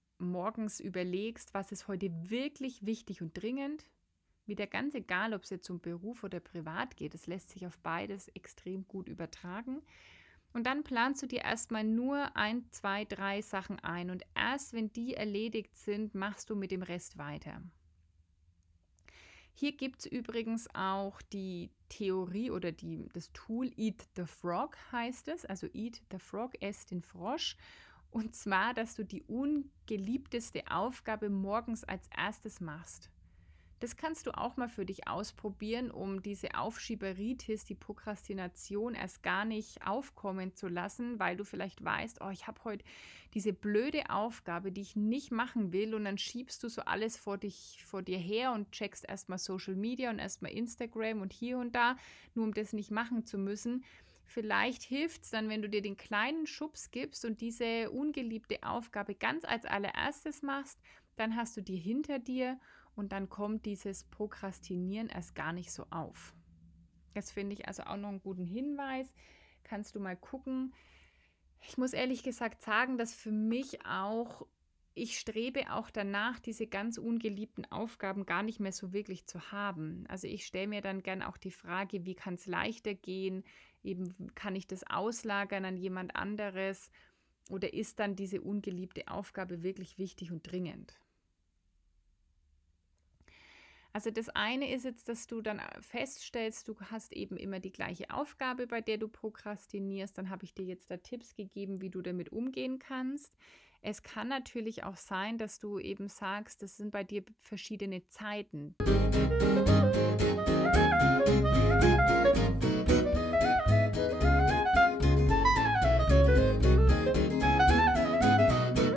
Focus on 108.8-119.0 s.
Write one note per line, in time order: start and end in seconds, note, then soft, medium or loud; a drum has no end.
108.86 109.11 G#1 medium
108.86 109.04 D#3 medium
108.86 109.05 G3 medium
108.86 109.05 C4 medium
108.86 109.05 D#4 medium
108.86 108.96 G4 medium
108.86 109.05 G#4 medium
109.12 109.38 C2 medium
109.12 109.23 D#3 medium
109.12 109.23 G3 medium
109.12 109.23 C4 medium
109.12 109.23 D#4 medium
109.12 109.24 G#4 medium
109.30 109.54 A#4 medium
109.39 109.65 D#2 medium
109.39 109.58 D#3 medium
109.39 109.58 G3 medium
109.39 109.58 C4 medium
109.39 109.59 D#4 medium
109.39 109.59 G#4 medium
109.56 109.70 C5 medium
109.66 109.92 G2 loud
109.66 109.77 D#3 medium
109.66 109.77 G3 medium
109.66 109.77 C4 medium
109.66 109.77 D#4 medium
109.66 109.77 G#4 medium
109.66 109.85 D#5 medium
109.83 110.09 C5 medium
109.92 110.18 G#2 medium
109.92 110.12 D#3 medium
109.92 110.12 F#3 medium
109.92 110.12 C4 medium
109.92 110.12 D#4 medium
109.92 110.12 G#4 medium
110.12 110.16 G#4 medium
110.19 110.46 F#2 medium
110.19 110.30 D#3 medium
110.19 110.30 F#3 medium
110.19 110.30 C4 medium
110.19 110.30 D#4 medium
110.19 110.30 G#4 medium
110.37 110.67 D#5 medium
110.46 110.72 F2 medium
110.46 110.65 D#3 medium
110.46 110.65 F#3 medium
110.46 110.65 C4 medium
110.46 110.65 D#4 medium
110.46 110.66 G#4 medium
110.65 110.78 F5 medium
110.73 110.99 D#2 loud
110.73 110.84 D#3 medium
110.73 110.84 F#3 medium
110.73 110.84 C4 medium
110.73 110.84 D#4 medium
110.73 110.84 G#4 medium
110.73 110.94 G#5 medium
110.92 111.17 F5 medium
110.99 111.14 C#2 medium
110.99 111.19 C#3 medium
110.99 111.19 G#3 medium
110.99 111.19 C4 medium
110.99 111.19 F4 medium
110.99 111.19 G#4 medium
111.15 muted upright bass stroke soft
111.20 111.28 C#5 medium
111.26 111.52 C2 medium
111.26 111.37 C#3 medium
111.26 111.37 G#3 medium
111.26 111.37 C4 medium
111.26 111.37 F4 loud
111.26 111.38 G#4 medium
111.44 111.72 D#5 medium
111.52 111.79 G#1 medium
111.52 111.72 C#3 medium
111.52 111.73 G#3 medium
111.52 111.73 C4 medium
111.52 111.73 F4 medium
111.52 111.73 G#4 medium
111.70 111.84 F5 medium
111.79 112.06 C2 loud
111.79 111.91 C#3 medium
111.79 111.91 G#3 medium
111.79 111.91 C4 medium
111.79 111.91 F4 medium
111.79 111.91 G#4 loud
111.79 111.97 G#5 medium
111.98 112.22 F5 medium
112.06 112.32 A#1 medium
112.06 112.26 F3 medium
112.06 112.26 G#3 medium
112.06 112.27 C#4 medium
112.06 112.27 F4 medium
112.06 112.27 A#4 medium
112.24 112.31 C#5 loud
112.33 112.59 G#1 medium
112.33 112.45 F3 medium
112.33 112.45 G#3 medium
112.33 112.46 C#4 medium
112.33 112.46 F4 medium
112.37 112.46 A#4 medium
112.60 112.74 B1 medium
112.60 112.79 B2 medium
112.60 112.80 F#3 medium
112.60 112.80 A3 medium
112.60 112.80 D#4 medium
112.60 112.80 F#4 medium
112.60 112.80 B4 medium
112.75 muted upright bass stroke soft
112.86 113.01 D#2 loud
112.86 112.98 B2 medium
112.86 112.98 F#3 medium
112.86 112.99 A3 medium
112.86 112.99 D#4 medium
112.86 112.98 B4 loud
112.90 112.99 F#4 loud
113.02 113.18 D5 medium
113.02 muted upright bass stroke soft
113.12 113.39 E2 medium
113.12 113.33 E3 medium
113.12 113.33 B3 medium
113.12 113.34 D#4 medium
113.17 113.34 G#4 medium
113.17 113.31 D#5 medium
113.33 113.46 E5 medium
113.39 113.54 F#2 medium
113.39 113.51 E3 medium
113.39 113.51 B3 medium
113.39 113.51 D#4 medium
113.39 113.51 G#4 medium
113.45 113.61 F#5 medium
113.55 muted upright bass stroke soft
113.59 113.73 D#5 medium
113.66 113.92 G#2 medium
113.66 113.86 E3 medium
113.66 113.86 B3 medium
113.66 113.87 D#4 medium
113.66 113.87 G#4 medium
113.72 113.85 E5 medium
113.87 113.99 G#4 soft
113.93 114.20 E2 medium
113.93 114.04 E3 medium
113.93 114.05 B3 medium
113.93 114.05 D#4 medium
113.93 114.05 G#4 medium
113.98 114.14 B4 medium
114.09 114.20 B3 soft
114.09 114.21 D#4 medium
114.09 114.20 G#4 medium
114.09 114.26 D#5 medium
114.20 114.46 C#2 medium
114.20 114.39 C#3 medium
114.20 114.39 G#3 medium
114.20 114.39 B3 medium
114.20 114.40 F4 medium
114.20 114.40 G#4 medium
114.24 114.41 F5 medium
114.39 114.52 F#5 loud
114.47 114.62 D#2 medium
114.47 114.58 C#3 medium
114.47 114.58 G#3 medium
114.47 114.58 B3 medium
114.47 114.59 F4 medium
114.47 114.59 G#4 medium
114.47 114.65 G#5 medium
114.63 114.75 F#5 medium
114.63 muted upright bass stroke soft
114.73 114.99 F2 medium
114.73 114.93 C#3 medium
114.73 114.93 G#3 medium
114.73 114.93 B3 medium
114.73 114.94 F4 medium
114.73 114.93 G#4 medium
114.73 114.85 F5 medium
115.00 115.26 C#2 loud
115.00 115.12 C#3 medium
115.00 115.12 G#3 medium
115.00 115.12 B3 medium
115.00 115.13 F4 loud
115.00 115.12 G#4 medium
115.16 115.28 B3 soft
115.16 115.28 F4 medium
115.16 115.27 G#4 medium
115.26 115.53 F#1 medium
115.26 115.47 C#3 medium
115.26 115.47 E3 medium
115.26 115.47 A3 medium
115.26 115.47 C#4 medium
115.26 115.48 F#4 medium
115.26 115.44 A5 medium
115.45 115.58 B5 loud
115.53 115.80 A1 medium
115.53 115.65 C#3 medium
115.53 115.66 E3 medium
115.53 115.66 A3 medium
115.53 115.66 C#4 medium
115.53 115.66 F#4 medium
115.53 115.67 A5 medium
115.65 115.76 G#5 medium
115.75 115.86 F#5 medium
115.81 116.07 B1 medium
115.81 116.00 C#3 medium
115.81 116.00 E3 medium
115.81 116.01 A3 medium
115.81 116.00 C#4 medium
115.81 116.01 F#4 medium
115.81 115.98 E5 medium
115.99 116.12 D#5 medium
116.07 116.34 C#2 medium
116.07 116.19 C#3 medium
116.07 116.19 E3 medium
116.07 116.19 A3 medium
116.07 116.19 C#4 medium
116.07 116.20 F#4 medium
116.07 116.25 C#5 medium
116.24 116.36 A3 soft
116.24 116.35 C#4 soft
116.24 116.35 F#4 medium
116.24 116.40 B4 medium
116.34 116.59 G#1 medium
116.34 116.54 D#3 medium
116.34 116.54 F#3 medium
116.34 116.54 C4 medium
116.34 116.55 D#4 medium
116.34 116.54 G#4 medium
116.38 116.52 C5 medium
116.53 116.65 D#4 soft
116.60 116.86 C2 medium
116.60 116.72 D#3 medium
116.60 116.73 F#3 medium
116.60 116.73 C4 medium
116.60 116.73 D#4 medium
116.60 116.80 F#4 medium
116.60 116.73 G#4 medium
116.78 116.91 A4 medium
116.87 117.14 D#2 medium
116.87 117.07 D#3 medium
116.87 117.07 F#3 medium
116.87 117.07 C4 medium
116.87 117.08 D#4 medium
116.87 117.04 G#4 medium
116.87 117.08 G#4 medium
117.06 117.12 C5 medium
117.14 117.40 D2 loud
117.14 117.25 D#3 medium
117.14 117.25 F#3 medium
117.14 117.25 C4 medium
117.14 117.26 D#4 medium
117.14 117.26 G#4 medium
117.30 117.40 C4 soft
117.30 117.41 D#4 soft
117.30 117.41 G#4 medium
117.40 117.66 C#2 medium
117.40 117.59 C#3 medium
117.40 117.60 E3 medium
117.40 117.60 G#3 medium
117.40 117.60 B3 medium
117.40 117.60 C#4 medium
117.40 117.60 E4 medium
117.40 117.60 G#4 medium
117.40 117.57 G#5 medium
117.59 117.72 F#5 loud
117.67 117.93 D#2 medium
117.67 117.79 C#3 medium
117.67 117.79 E3 medium
117.67 117.79 G#3 medium
117.67 117.79 B3 medium
117.67 117.79 C#4 loud
117.67 117.79 E4 medium
117.67 117.79 G#4 medium
117.67 117.80 G#5 medium
117.78 117.89 A5 loud
117.87 117.97 F#5 medium
117.94 118.20 E2 medium
117.94 118.14 C#3 medium
117.94 118.14 E3 medium
117.94 118.14 G#3 medium
117.94 118.14 B3 medium
117.94 118.14 C#4 medium
117.94 118.14 E4 medium
117.94 118.14 G#4 medium
117.94 118.06 E5 medium
118.05 118.15 D#5 medium
118.13 118.23 E5 medium
118.20 118.47 G#2 loud
118.20 118.33 C#3 medium
118.20 118.33 E3 medium
118.20 118.32 G#3 medium
118.20 118.33 B3 medium
118.20 118.33 C#4 medium
118.20 118.33 E4 loud
118.20 118.33 G#4 medium
118.20 118.37 F#5 loud
118.38 118.49 B3 medium
118.38 118.49 C#4 medium
118.38 118.49 G#4 medium
118.38 118.52 E5 medium
118.48 118.74 B2 medium
118.48 118.68 B2 medium
118.48 118.68 F#3 medium
118.48 118.68 A3 medium
118.48 118.68 D#4 medium
118.48 118.68 F#4 medium
118.48 118.68 B4 medium
118.48 118.65 D#5 medium
118.67 118.79 F#4 soft
118.75 118.96 E2 medium
118.75 118.86 B2 medium
118.75 118.86 F#3 medium
118.75 118.86 A3 medium
118.75 118.86 D#4 medium
118.75 118.87 F#4 loud
118.75 118.95 A4 medium
118.75 118.87 B4 medium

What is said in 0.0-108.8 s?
morgens überlegst, was ist heute wirklich wichtig und dringend. Wieder ganz egal, ob es jetzt um Beruf oder privat geht, es lässt sich auf beides extrem gut übertragen. Und dann planst du dir erstmal nur ein, zwei, drei Sachen ein. Und erst wenn die erledigt sind, machst du mit dem Rest weiter. Hier gibt es übrigens auch die Theorie oder die, das Tool Eat the Frog heißt es. Also Eat the Frog, ess den Frosch. Und zwar, dass du die ungeliebteste Aufgabe morgens als erstes machst. Das kannst du auch mal für dich ausprobieren, um diese Aufschieberitis, die Prokrastination erst gar nicht aufkommen zu lassen, weil du vielleicht weißt, oh, ich habe heute diese blöde Aufgabe, die ich nicht machen will und dann schiebst du so alles vor dich vor dir her und checkst erstmal Social Media und erstmal Instagram und hier und da, nur um das nicht machen zu müssen. Vielleicht hilft es dann, wenn du dir den kleinen Schubs gibst und diese ungeliebte Aufgabe ganz als allererstes machst, dann hast du die hinter dir und dann kommt dieses Prokrastinieren erst gar nicht so auf. Das finde ich also auch noch einen guten Hinweis. Kannst du mal gucken. Ich muss ehrlich gesagt sagen, dass für mich auch, ich strebe auch danach, diese ganz ungeliebten Aufgaben gar nicht mehr so wirklich zu haben. Also ich stelle mir dann gern auch die Frage, wie kann es leichter gehen? Eben kann ich das auslagern an jemand anderes? Oder ist dann diese ungeliebte Aufgabe wirklich wichtig und dringend? Also das eine ist jetzt, dass du dann feststellst, du hast eben immer die gleiche Aufgabe, bei der du prokrastinierst. Dann habe ich dir jetzt da Tipps gegeben, wie du damit umgehen kannst. Es kann natürlich auch sein, dass du eben sagst, das sind bei dir verschiedene Zeiten,